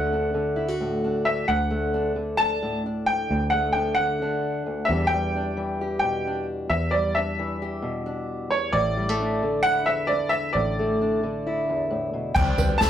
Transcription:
Already playing: fingered electric bass D2, steel-string acoustic guitar D2 D3 A3 D4 F#4, upright piano F#5
0.13 steel-string acoustic guitar D4
0.34 steel-string acoustic guitar D3
0.56 steel-string acoustic guitar E4
0.68 steel-string acoustic guitar F#4
0.80 steel-string acoustic guitar A2
1.04 steel-string acoustic guitar D4
1.25 upright piano E5
1.48 fingered electric bass D2, steel-string acoustic guitar D2, upright piano F#5
1.70 steel-string acoustic guitar A3
1.94 steel-string acoustic guitar D4
2.16 steel-string acoustic guitar D3
2.37 steel-string acoustic guitar D4, upright piano A5
2.63 steel-string acoustic guitar A2
2.86 steel-string acoustic guitar D4
3.06 upright piano G5
3.30 fingered electric bass D2, steel-string acoustic guitar D2
3.50 steel-string acoustic guitar A3, upright piano F#5
3.73 steel-string acoustic guitar D4, upright piano G5
3.95 upright piano F#5
3.99 steel-string acoustic guitar D3
4.22 steel-string acoustic guitar D4
4.66 steel-string acoustic guitar D2
4.85 upright piano E5
4.89 fingered electric bass E2, steel-string acoustic guitar E2 E3 G3 D4 G4
5.07 upright piano G5
5.14 steel-string acoustic guitar G3
5.36 steel-string acoustic guitar D4
5.57 steel-string acoustic guitar E3
5.81 steel-string acoustic guitar G4
5.99 steel-string acoustic guitar B2, upright piano G5
6.27 steel-string acoustic guitar D4
6.70 fingered electric bass E2, steel-string acoustic guitar E2, upright piano E5
6.91 steel-string acoustic guitar G3, upright piano D5
7.15 steel-string acoustic guitar D4, upright piano E5
7.39 steel-string acoustic guitar E3
7.62 steel-string acoustic guitar G4
7.82 steel-string acoustic guitar B2
8.06 steel-string acoustic guitar D4
8.51 steel-string acoustic guitar E2, upright piano C#5
8.73 fingered electric bass A1, steel-string acoustic guitar A2, upright piano D5
8.97 steel-string acoustic guitar G3
9.09 steel-string acoustic guitar A3
9.20 steel-string acoustic guitar D4
9.43 steel-string acoustic guitar D3
9.63 steel-string acoustic guitar E4, upright piano F#5
9.86 steel-string acoustic guitar E2, upright piano E5
10.07 upright piano D5
10.12 steel-string acoustic guitar D4
10.29 upright piano E5
10.53 fingered electric bass A1, steel-string acoustic guitar A2, upright piano D5
10.79 steel-string acoustic guitar A3
11.02 steel-string acoustic guitar D4
11.23 steel-string acoustic guitar D3
11.47 steel-string acoustic guitar E4
11.69 steel-string acoustic guitar E2
11.91 steel-string acoustic guitar A2
12.13 steel-string acoustic guitar B2
12.35 fingered electric bass C2, steel-string acoustic guitar C3 G3 C4 D4 G4, upright piano G5, kick, floor tom, crash
12.58 fingered electric bass C2, five-string banjo B4, floor tom, tambourine
12.69 steel-string acoustic guitar C4 D4 G4
12.78 steel-string acoustic guitar C3 G3 C4 D4 G4, five-string banjo A4, upright piano A5, kick, snare, floor tom, tambourine

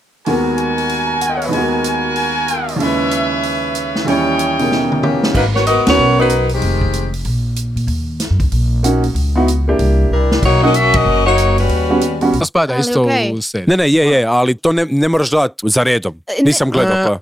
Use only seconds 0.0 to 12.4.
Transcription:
0.25 grand piano D#2 D#3 G#3 B3 F#4 A#4, trumpet section F#4 A#4 G#5, open hi-hat
0.58 closed hi-hat
0.78 open hi-hat
0.89 open hi-hat
1.07 grand piano A#5
1.14 grand piano G#5
1.21 grand piano F#5, closed hi-hat
1.29 grand piano D#5
1.37 grand piano C#5
1.42 grand piano B4, open hi-hat
1.49 grand piano D#2 D#3, trumpet section F#4 A#4 G#5, open hi-hat
1.53 grand piano G#3 B3
1.57 grand piano F#4 A#4
1.84 closed hi-hat
2.16 open hi-hat
2.48 closed hi-hat
2.68 open hi-hat
2.76 grand piano D#2 C#3, trumpet section B4 C#5 E5, open hi-hat
2.81 grand piano G#3 E4
2.87 grand piano B4
3.11 closed hi-hat
3.43 open hi-hat
3.75 closed hi-hat
3.95 snare
4.05 grand piano D#2 E3 G3 C#4, trumpet section C#5 D#5 G5, open hi-hat
4.09 grand piano E4 C#5
4.39 closed hi-hat
4.59 grand piano B2 C#3 D#4 A#4, open hi-hat
4.72 snare
4.92 mid tom
5.03 saxophone section E3 A#3 C#4 G4, mid tom
5.23 snare
5.34 upright bass G#1, saxophone section F#3 A#3 D#4 B4, kick, crash
5.55 saxophone section B3 F#4 A#4 C#5, snare
5.66 saxophone section B3 F#4 A#4 D#5, closed hi-hat
5.77 upright bass C#2
5.87 upright bass D#2, grand piano B3 C#4 F#4 A#4, saxophone section B3 F#4 A#4 C#5, snare, ride
5.97 upright bass B1
6.19 saxophone section F#3 D#4 A#4 B4
6.29 closed hi-hat
6.49 saxophone section G#3, open hi-hat
6.54 saxophone section D#3 C4 G4
6.62 upright bass F1, open hi-hat
6.81 kick
6.93 closed hi-hat
7.14 open hi-hat
7.25 upright bass A#1, open hi-hat
7.56 closed hi-hat
7.76 upright bass A#2, open hi-hat
7.87 upright bass D#2, open hi-hat
8.20 snare, closed hi-hat
8.30 upright bass F#2
8.40 upright bass C#2, kick, open hi-hat
8.52 upright bass A#1, open hi-hat
8.83 grand piano A#3 C#4 D#4 F#4, closed hi-hat
9.04 open hi-hat
9.15 upright bass C#2, open hi-hat
9.36 grand piano B3 D#4 E4 F#4
9.48 closed hi-hat
9.68 grand piano A#3 D4 E4 G4
9.79 upright bass C2, open hi-hat
10.11 upright bass C2, saxophone section G3 D4 E4 A#4
10.31 snare
10.43 upright bass B1, saxophone section A#3 D#4 F#4 C#5, kick, crash
10.62 grand piano A#3 C#4 D#4 F#4, saxophone section C#4 F#4 A#4 D#5
10.74 saxophone section C#4 F#4 A#4 E5, closed hi-hat
10.94 saxophone section C#4 F#4 A#4 D#5, kick, ride
11.05 upright bass F#1
11.26 saxophone section A#3 D#4 F#4 C#5
11.38 closed hi-hat
11.58 saxophone section G3 C#4 F#4 B4, open hi-hat
11.69 upright bass D#2, open hi-hat
11.90 grand piano G3 B3 C#4 F#4
12.01 closed hi-hat
12.21 grand piano G3 B3 C#4 F#4, open hi-hat
12.32 upright bass B1, open hi-hat

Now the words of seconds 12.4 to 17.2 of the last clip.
to spada Ali isto okej. u seriju. Ne, ne, je, je, ali to ne, ne moraš gledati za redom. Nisam gledao pa.